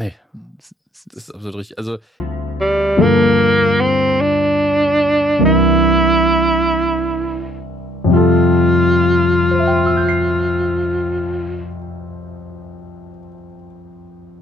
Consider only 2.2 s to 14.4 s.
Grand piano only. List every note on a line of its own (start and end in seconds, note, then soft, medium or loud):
2.20 2.96 D2 soft
2.20 2.96 D3 soft
2.20 2.98 G3 soft
2.20 2.98 C4 soft
2.20 2.99 E4 soft
2.97 5.41 G2 soft
2.97 5.41 D3 soft
2.97 5.41 F3 soft
2.97 5.41 A#3 soft
2.97 5.41 A4 medium
5.39 8.08 C2 soft
5.39 8.05 C3 soft
5.39 8.09 E3 soft
5.39 8.09 D4 soft
5.39 8.08 A#4 soft
8.04 11.67 F2 soft
8.04 11.69 C3 soft
8.10 11.72 G3 soft
8.10 11.75 F4 soft
8.16 11.78 A4 medium
9.51 13.10 C5 soft
9.59 13.17 E5 soft
9.67 13.26 G5 soft
9.75 13.33 C6 soft
9.86 13.44 E6 soft
9.97 13.55 G6 soft
10.09 13.67 C7 soft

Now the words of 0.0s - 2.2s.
Nee, das ist absolut richtig. Also